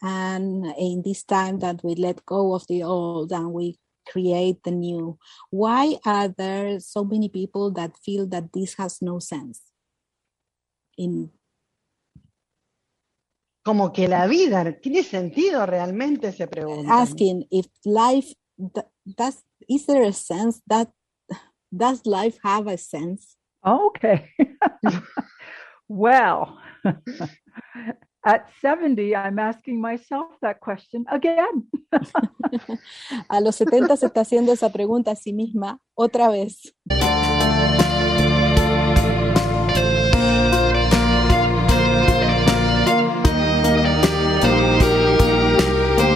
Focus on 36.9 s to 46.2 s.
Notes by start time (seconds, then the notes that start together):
Already playing: G3 D4
37.01 D2 D3 F3 A3 F4 D5, closed hi-hat
37.22 snare
37.40 A3, closed hi-hat
37.78 F4, snare, closed hi-hat
38.18 D2, closed hi-hat
38.57 A4, kick, closed hi-hat
38.96 A1, kick, closed hi-hat
39.35 F4, snare, closed hi-hat
39.69 D5
39.75 A1 C5, closed hi-hat
40.12 A#1 D3 F3 A#3 F4, kick, crash
40.52 F4, closed hi-hat
40.74 D5
40.91 A#3, snare, closed hi-hat
41.29 A#1 F4 F5, kick, closed hi-hat
41.68 A#3 C5, kick, closed hi-hat
42.08 A#1 F4, kick, closed hi-hat
42.22 D#5
42.29 D5
42.46 A#3, snare, closed hi-hat
42.86 F4 F5, closed hi-hat
43.24 D#2 G3 D#4 G4 D#5, kick, closed hi-hat
43.64 A#3, closed hi-hat
43.77 D#5
43.85 D5
44.03 G4, snare, closed hi-hat
44.42 A#1 A#3 C5, closed hi-hat
44.80 G4 A#4, kick, closed hi-hat
45.19 A#1 A#3, kick, closed hi-hat
45.58 C2 G4, snare, closed hi-hat
45.97 D2 A#3 C5, closed hi-hat